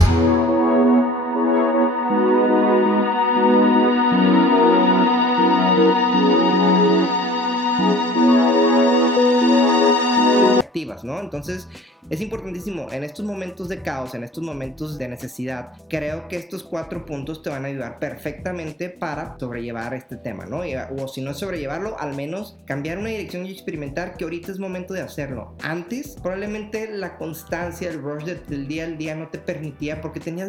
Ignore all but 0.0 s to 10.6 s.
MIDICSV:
0, 0, Header, 1, 5, 480
1, 0, Start_track
1, 0, Tempo, 504202
1, 80, Time_signature, 4, 2, 24, 8
1, 10098, End_track
2, 0, Start_track
2, 0, Title_t, "String section"
2, 0, Program_c, 0, 48
2, 76, Note_on_c, 0, 59, 73
2, 78, Note_on_c, 0, 82, 70
2, 7752, Note_off_c, 0, 59, 0
2, 7752, Note_off_c, 0, 82, 0
2, 7763, Note_on_c, 0, 82, 77
2, 7764, Note_on_c, 0, 59, 77
2, 10098, Note_off_c, 0, 59, 0
2, 10098, Note_off_c, 0, 82, 0
2, 10098, End_track
3, 0, Start_track
3, 0, Title_t, "Soft synth lead"
3, 0, Program_c, 1, 80
3, 8721, Note_on_c, 1, 71, 82
3, 8923, Note_off_c, 1, 71, 0
3, 9923, Note_on_c, 1, 66, 82
3, 10005, Note_off_c, 1, 66, 0
3, 10054, Note_on_c, 1, 66, 72
3, 10098, Note_off_c, 1, 66, 0
3, 10098, End_track
4, 0, Start_track
4, 0, Title_t, "Analog polysynth"
4, 0, Program_c, 2, 90
4, 74, Note_on_c, 2, 59, 76
4, 75, Note_on_c, 2, 64, 73
4, 79, Note_on_c, 2, 68, 69
4, 83, Note_on_c, 2, 73, 85
4, 416, Note_off_c, 2, 59, 0
4, 417, Note_off_c, 2, 64, 0
4, 419, Note_off_c, 2, 68, 0
4, 421, Note_off_c, 2, 73, 0
4, 447, Note_on_c, 2, 59, 83
4, 451, Note_on_c, 2, 64, 77
4, 453, Note_on_c, 2, 68, 74
4, 456, Note_on_c, 2, 73, 88
4, 772, Note_off_c, 2, 59, 0
4, 774, Note_off_c, 2, 64, 0
4, 775, Note_off_c, 2, 68, 0
4, 776, Note_off_c, 2, 73, 0
4, 795, Note_on_c, 2, 59, 82
4, 799, Note_on_c, 2, 64, 74
4, 801, Note_on_c, 2, 68, 75
4, 803, Note_on_c, 2, 73, 88
4, 939, Note_off_c, 2, 59, 0
4, 941, Note_off_c, 2, 64, 0
4, 942, Note_off_c, 2, 68, 0
4, 944, Note_off_c, 2, 73, 0
4, 1277, Note_on_c, 2, 59, 77
4, 1278, Note_on_c, 2, 64, 68
4, 1283, Note_on_c, 2, 68, 69
4, 1286, Note_on_c, 2, 73, 80
4, 1618, Note_off_c, 2, 59, 0
4, 1618, Note_off_c, 2, 64, 0
4, 1621, Note_off_c, 2, 68, 0
4, 1622, Note_off_c, 2, 73, 0
4, 1645, Note_on_c, 2, 59, 80
4, 1648, Note_on_c, 2, 64, 74
4, 1653, Note_on_c, 2, 68, 78
4, 1655, Note_on_c, 2, 73, 92
4, 1744, Note_off_c, 2, 59, 0
4, 1745, Note_off_c, 2, 64, 0
4, 1748, Note_off_c, 2, 68, 0
4, 1749, Note_off_c, 2, 73, 0
4, 1993, Note_on_c, 2, 56, 78
4, 1996, Note_on_c, 2, 63, 72
4, 2000, Note_on_c, 2, 66, 72
4, 2003, Note_on_c, 2, 71, 84
4, 2336, Note_off_c, 2, 56, 0
4, 2338, Note_off_c, 2, 63, 0
4, 2339, Note_off_c, 2, 66, 0
4, 2341, Note_off_c, 2, 71, 0
4, 2363, Note_on_c, 2, 56, 83
4, 2366, Note_on_c, 2, 63, 76
4, 2369, Note_on_c, 2, 66, 77
4, 2373, Note_on_c, 2, 71, 91
4, 2690, Note_off_c, 2, 56, 0
4, 2691, Note_off_c, 2, 63, 0
4, 2693, Note_off_c, 2, 66, 0
4, 2695, Note_off_c, 2, 71, 0
4, 2711, Note_on_c, 2, 56, 81
4, 2713, Note_on_c, 2, 63, 74
4, 2718, Note_on_c, 2, 66, 77
4, 2720, Note_on_c, 2, 71, 85
4, 2857, Note_off_c, 2, 56, 0
4, 2859, Note_off_c, 2, 63, 0
4, 2861, Note_off_c, 2, 66, 0
4, 2862, Note_off_c, 2, 71, 0
4, 3193, Note_on_c, 2, 56, 77
4, 3195, Note_on_c, 2, 63, 67
4, 3199, Note_on_c, 2, 66, 69
4, 3202, Note_on_c, 2, 71, 84
4, 3536, Note_off_c, 2, 56, 0
4, 3537, Note_off_c, 2, 63, 0
4, 3539, Note_off_c, 2, 66, 0
4, 3540, Note_off_c, 2, 71, 0
4, 3564, Note_on_c, 2, 56, 84
4, 3567, Note_on_c, 2, 63, 77
4, 3569, Note_on_c, 2, 66, 76
4, 3573, Note_on_c, 2, 71, 94
4, 3690, Note_off_c, 2, 56, 0
4, 3691, Note_off_c, 2, 63, 0
4, 3692, Note_off_c, 2, 66, 0
4, 3694, Note_off_c, 2, 71, 0
4, 3915, Note_on_c, 2, 54, 81
4, 3917, Note_on_c, 2, 61, 71
4, 3922, Note_on_c, 2, 64, 70
4, 3925, Note_on_c, 2, 70, 89
4, 4257, Note_off_c, 2, 54, 0
4, 4258, Note_off_c, 2, 61, 0
4, 4260, Note_off_c, 2, 64, 0
4, 4262, Note_off_c, 2, 70, 0
4, 4285, Note_on_c, 2, 54, 79
4, 4289, Note_on_c, 2, 61, 77
4, 4291, Note_on_c, 2, 64, 75
4, 4295, Note_on_c, 2, 70, 90
4, 4611, Note_off_c, 2, 54, 0
4, 4613, Note_off_c, 2, 61, 0
4, 4614, Note_off_c, 2, 64, 0
4, 4616, Note_off_c, 2, 70, 0
4, 4634, Note_on_c, 2, 54, 80
4, 4637, Note_on_c, 2, 61, 74
4, 4640, Note_on_c, 2, 64, 76
4, 4644, Note_on_c, 2, 70, 88
4, 4779, Note_off_c, 2, 54, 0
4, 4781, Note_off_c, 2, 61, 0
4, 4782, Note_off_c, 2, 64, 0
4, 4784, Note_off_c, 2, 70, 0
4, 5114, Note_on_c, 2, 54, 76
4, 5116, Note_on_c, 2, 61, 69
4, 5118, Note_on_c, 2, 64, 68
4, 5122, Note_on_c, 2, 70, 84
4, 5457, Note_off_c, 2, 54, 0
4, 5458, Note_off_c, 2, 61, 0
4, 5458, Note_off_c, 2, 64, 0
4, 5461, Note_off_c, 2, 70, 0
4, 5485, Note_on_c, 2, 54, 82
4, 5488, Note_on_c, 2, 61, 80
4, 5491, Note_on_c, 2, 64, 81
4, 5493, Note_on_c, 2, 70, 94
4, 5610, Note_off_c, 2, 54, 0
4, 5612, Note_off_c, 2, 61, 0
4, 5613, Note_off_c, 2, 64, 0
4, 5614, Note_off_c, 2, 70, 0
4, 5834, Note_on_c, 2, 54, 76
4, 5836, Note_on_c, 2, 61, 72
4, 5841, Note_on_c, 2, 64, 68
4, 5843, Note_on_c, 2, 68, 84
4, 6176, Note_off_c, 2, 54, 0
4, 6178, Note_off_c, 2, 61, 0
4, 6180, Note_off_c, 2, 64, 0
4, 6181, Note_off_c, 2, 68, 0
4, 6207, Note_on_c, 2, 54, 79
4, 6210, Note_on_c, 2, 61, 73
4, 6214, Note_on_c, 2, 64, 76
4, 6215, Note_on_c, 2, 68, 89
4, 6531, Note_off_c, 2, 54, 0
4, 6533, Note_off_c, 2, 61, 0
4, 6535, Note_off_c, 2, 64, 0
4, 6536, Note_off_c, 2, 68, 0
4, 6554, Note_on_c, 2, 54, 79
4, 6558, Note_on_c, 2, 61, 72
4, 6559, Note_on_c, 2, 64, 72
4, 6563, Note_on_c, 2, 68, 88
4, 6699, Note_off_c, 2, 54, 0
4, 6701, Note_off_c, 2, 61, 0
4, 6702, Note_off_c, 2, 64, 0
4, 6704, Note_off_c, 2, 68, 0
4, 7406, Note_on_c, 2, 54, 78
4, 7408, Note_on_c, 2, 61, 75
4, 7413, Note_on_c, 2, 64, 74
4, 7414, Note_on_c, 2, 68, 93
4, 7531, Note_off_c, 2, 54, 0
4, 7532, Note_off_c, 2, 61, 0
4, 7534, Note_off_c, 2, 64, 0
4, 7535, Note_off_c, 2, 68, 0
4, 7754, Note_on_c, 2, 59, 78
4, 7757, Note_on_c, 2, 64, 74
4, 7760, Note_on_c, 2, 68, 68
4, 7764, Note_on_c, 2, 73, 83
4, 8097, Note_off_c, 2, 59, 0
4, 8098, Note_off_c, 2, 64, 0
4, 8100, Note_off_c, 2, 68, 0
4, 8102, Note_off_c, 2, 73, 0
4, 8126, Note_on_c, 2, 59, 77
4, 8129, Note_on_c, 2, 64, 74
4, 8130, Note_on_c, 2, 68, 75
4, 8133, Note_on_c, 2, 73, 88
4, 8451, Note_off_c, 2, 59, 0
4, 8453, Note_off_c, 2, 64, 0
4, 8453, Note_off_c, 2, 68, 0
4, 8455, Note_off_c, 2, 73, 0
4, 8477, Note_on_c, 2, 59, 81
4, 8478, Note_on_c, 2, 64, 74
4, 8482, Note_on_c, 2, 68, 78
4, 8485, Note_on_c, 2, 73, 85
4, 8620, Note_off_c, 2, 59, 0
4, 8621, Note_off_c, 2, 64, 0
4, 8623, Note_off_c, 2, 68, 0
4, 8624, Note_off_c, 2, 73, 0
4, 8954, Note_on_c, 2, 59, 75
4, 8958, Note_on_c, 2, 64, 73
4, 8959, Note_on_c, 2, 68, 73
4, 8963, Note_on_c, 2, 73, 83
4, 9296, Note_off_c, 2, 59, 0
4, 9298, Note_off_c, 2, 64, 0
4, 9299, Note_off_c, 2, 68, 0
4, 9301, Note_off_c, 2, 73, 0
4, 9325, Note_on_c, 2, 59, 85
4, 9329, Note_on_c, 2, 64, 77
4, 9331, Note_on_c, 2, 68, 77
4, 9334, Note_on_c, 2, 73, 94
4, 9424, Note_off_c, 2, 59, 0
4, 9426, Note_off_c, 2, 64, 0
4, 9427, Note_off_c, 2, 68, 0
4, 9428, Note_off_c, 2, 73, 0
4, 9675, Note_on_c, 2, 56, 79
4, 9679, Note_on_c, 2, 63, 69
4, 9681, Note_on_c, 2, 66, 72
4, 9685, Note_on_c, 2, 71, 85
4, 10017, Note_off_c, 2, 56, 0
4, 10019, Note_off_c, 2, 63, 0
4, 10020, Note_off_c, 2, 66, 0
4, 10022, Note_off_c, 2, 71, 0
4, 10048, Note_on_c, 2, 56, 84
4, 10051, Note_on_c, 2, 63, 76
4, 10055, Note_on_c, 2, 66, 77
4, 10057, Note_on_c, 2, 71, 95
4, 10098, Note_off_c, 2, 56, 0
4, 10098, Note_off_c, 2, 63, 0
4, 10098, Note_off_c, 2, 66, 0
4, 10098, Note_off_c, 2, 71, 0
4, 10098, End_track
5, 0, Start_track
5, 0, Title_t, "Drums"
5, 82, Note_on_c, 9, 49, 73
5, 178, Note_off_c, 9, 49, 0
5, 10098, End_track
0, 0, End_of_file